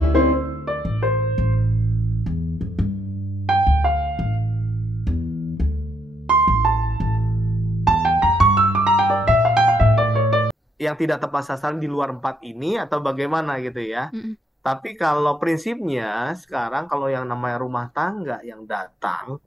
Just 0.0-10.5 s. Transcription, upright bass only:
Already playing: D2
0.85 A1
1.38 A1
2.26 E2
2.61 F2
2.79 G2
3.67 D2
4.19 A1
5.07 E2
5.60 D2
6.47 A1
7.00 A1
7.88 E2
8.23 F2
8.40 G2
9.28 A#2
9.81 A2

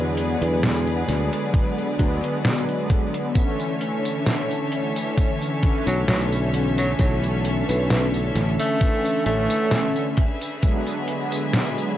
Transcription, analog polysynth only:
Already playing: D3 F#3 G#3 B3
1.98 D3 F#3 G#3 B3
3.34 D3 E3 A3 C#4
5.61 D3 E3 A3 C#4
6.98 D3 E3 A3 C#4
9.26 D3 E3 A3 C#4
10.62 D3 F#3 G#3 B3

